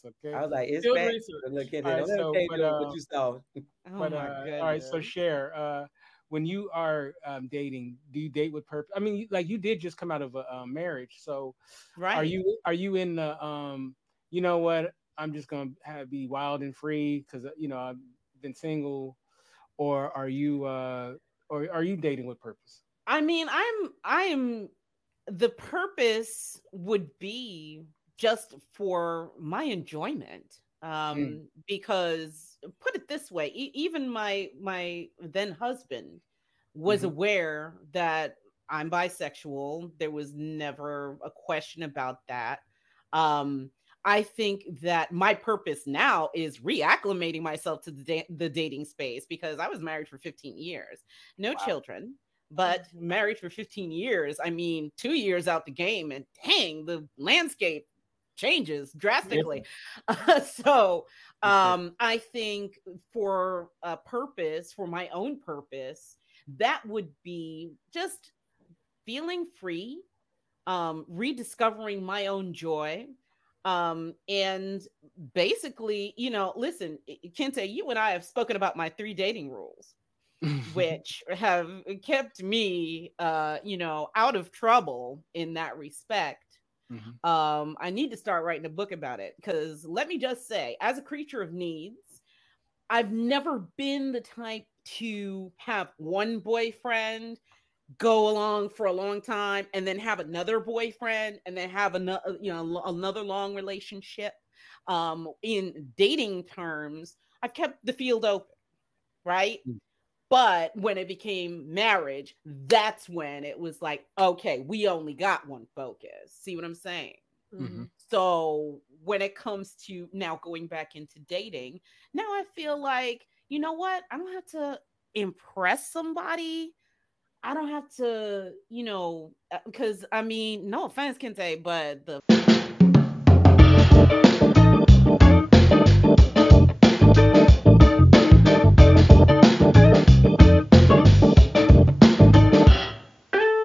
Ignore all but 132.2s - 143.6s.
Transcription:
132.29 snare
132.48 snare
132.80 high tom
132.94 mid tom
133.27 floor tom
133.45 floor tom
133.59 F1 D#4 A4 D5, kick, crash
133.77 A3 D4, snare
133.90 F1 D#3 G3 A3 D4, muted clean electric guitar stroke, kick, closed hi-hat
134.10 D#4 A4 D5
134.24 snare, closed hi-hat
134.41 D#3 G3 A3 D4, muted fingered electric bass stroke, muted clean electric guitar stroke
134.55 A1 D#4 A4 D#5, closed hi-hat
134.72 D#3 G3 A3 D4, muted clean electric guitar stroke
134.88 C2, kick, closed hi-hat
135.05 D#3 G3 A3 D4, muted clean electric guitar stroke
135.20 F2 A3 D4 D#4 A4 D5, kick, closed hi-hat
135.39 muted clean electric guitar stroke
135.52 F1, muted clean electric guitar stroke, snare, closed hi-hat
135.71 D#3 G3 A3 D4 D#4 A4 D5
135.85 G1, snare, closed hi-hat
136.03 D#3 G3 A3 D4, muted clean electric guitar stroke
136.17 muted clean electric guitar stroke, kick, closed hi-hat
136.36 A3 D4 D#4 A4 D5, snare
136.50 F1 D#3 G3 A3 D4, kick, closed hi-hat
136.69 muted clean electric guitar stroke
136.82 muted clean electric guitar stroke, muted fingered electric bass stroke, snare, closed hi-hat
137.01 G#1 D#3 G3 A3 D4, muted clean electric guitar stroke
137.14 D#4 A4 D5, closed hi-hat
137.32 D#3 G3 A3 D4 D#4 A4 D5, snare
137.47 muted clean electric guitar stroke, muted fingered electric bass stroke, kick, closed hi-hat
137.65 A1 D#3 G3 A3 D4, muted clean electric guitar stroke
137.80 A3 D4 D#4 A4 D5, kick, closed hi-hat
137.99 F1, muted clean electric guitar stroke
138.13 D#4 A4 D5, muted fingered electric bass stroke, snare, closed hi-hat
138.32 A1, muted clean electric guitar stroke, kick
138.45 D#3 G3 A3 D4 D#4 A4 D5, snare, closed hi-hat
138.63 G1 A3 D4, muted clean electric guitar stroke
138.78 F1 D#4 A4 D5, kick, closed hi-hat, muted conga
138.95 A3 D4, snare
139.09 F1 D#3 G3 A3 D4, muted clean electric guitar stroke, kick, closed hi-hat, muted conga, high conga
139.28 D#4 A4 D5, high conga
139.43 snare, closed hi-hat
139.60 D#3 G3 A3 D4, muted fingered electric bass stroke, muted clean electric guitar stroke, high conga
139.74 A1 D#4 A4 D#5, closed hi-hat, muted conga, high conga, low conga
139.92 D#3 G3 A3 D4, muted clean electric guitar stroke, snare
140.08 C2, kick, closed hi-hat, muted conga
140.24 D#3 G3 A3 D4, muted clean electric guitar stroke
140.39 F2 A3 D4 D#4 A4 D5, kick, closed hi-hat, muted conga, high conga
140.59 muted clean electric guitar stroke
140.72 F1, muted clean electric guitar stroke, snare, closed hi-hat
140.89 D#3 G3 A3 D4 D#4 A4 D5, high conga
141.04 G1, muted clean electric guitar stroke, snare, open hi-hat, muted conga, low conga
141.22 D#3 G3 A3 D4, muted clean electric guitar stroke
141.37 muted clean electric guitar stroke, kick, closed hi-hat, muted conga
141.55 A3 D4 D#4 A4 D5, snare
141.68 F1 D#3 G3 A3 D4, muted clean electric guitar stroke, kick, closed hi-hat, high conga
141.87 muted clean electric guitar stroke, high conga
142.02 muted clean electric guitar stroke, muted fingered electric bass stroke, snare, closed hi-hat, muted conga
142.19 G#1 D#3 G3 A3 D4, muted clean electric guitar stroke, high conga
142.34 D#4 A4 D5, closed hi-hat, high conga, low conga
142.52 D#3 G3 A3 D4 D#4 A4 D5, snare
142.67 kick, crash
143.34 A4

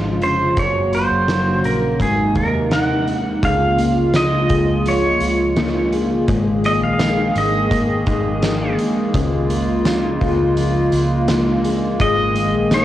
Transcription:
Already playing: G#1 C#3 F3 G#3 C#4 F4 G#4
0.21 F1 C#4 C5, closed hi-hat
0.57 F#1 F#2 F#3 A#3 F#4 C#5, kick, closed hi-hat
0.93 F#4 C5, closed hi-hat
1.11 F#1
1.28 A#4, snare, closed hi-hat
1.64 A#1 C#4 A#4, closed hi-hat
2.00 G#1 C3 G#3 D#4 G#4, kick, closed hi-hat
2.35 D#2 C4 A#4, kick, closed hi-hat
2.71 D#4 F#5, snare, closed hi-hat
3.07 C4, closed hi-hat
3.42 C#2 C#3 G#3 A#3 F4 G#4 F5, kick, closed hi-hat
3.78 A#3, closed hi-hat
4.14 F4 D#5, snare, closed hi-hat, tambourine
4.49 C#2 G#4, kick, closed hi-hat
4.86 F3 C#5, closed hi-hat
5.20 C#2 F4, closed hi-hat
5.56 A#3, snare, closed hi-hat, tambourine
5.93 G#4, closed hi-hat
6.28 G#1 D#3 G#3 G#4, kick, closed hi-hat
6.64 A#3 D#5, closed hi-hat
6.82 A#1 F5
6.99 D#4, snare, closed hi-hat, tambourine
7.35 G#1 G#4 D#5, closed hi-hat
7.71 A#3, kick, closed hi-hat
8.06 G#1 D#4, kick, closed hi-hat
8.42 A#3, snare, closed hi-hat, tambourine
8.78 G#4, closed hi-hat
9.14 C#2 C#3 F4 G#4, kick, closed hi-hat
9.49 A#3, closed hi-hat
9.85 F4, snare, closed hi-hat, tambourine
10.21 C#2 G#4, kick, closed hi-hat
10.57 F3, closed hi-hat
10.92 C#2 F4, closed hi-hat
11.28 A#3, snare, closed hi-hat, tambourine
11.64 G#4, closed hi-hat
12.00 G#1 D#3 G#3 G#4 D#5, kick, closed hi-hat
12.36 A#3, closed hi-hat
12.54 A#1
12.71 D#4 C#5, snare, closed hi-hat, tambourine

